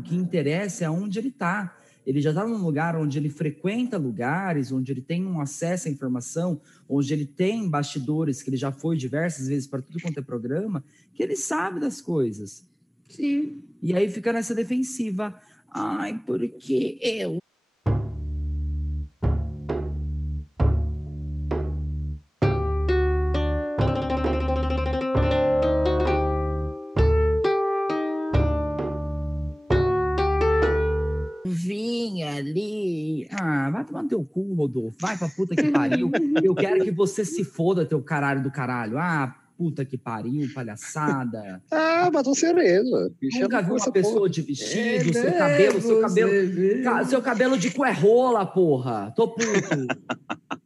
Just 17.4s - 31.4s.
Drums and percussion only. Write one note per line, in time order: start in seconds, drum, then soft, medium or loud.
17.86 darbuka dum medium
17.86 frame drum medium
19.23 darbuka dum medium
19.23 frame drum medium
19.69 darbuka tek medium
19.69 frame drum medium
20.60 frame drum medium
20.60 darbuka dum medium
21.06 darbuka ka soft
21.51 darbuka tek medium
21.51 frame drum medium
22.42 frame drum medium
22.42 darbuka dum medium
23.33 darbuka ka soft
23.78 darbuka dum medium
23.78 frame drum medium
24.24 darbuka tek medium
24.24 frame drum medium
25.15 frame drum medium
25.15 darbuka dum medium
26.05 darbuka tek medium
26.05 frame drum medium
26.97 darbuka dum medium
26.97 frame drum medium
27.87 darbuka ka soft
28.33 darbuka dum medium
28.33 frame drum medium
28.79 frame drum medium
29.70 darbuka dum medium
29.70 frame drum medium
30.62 darbuka tek medium
30.62 frame drum medium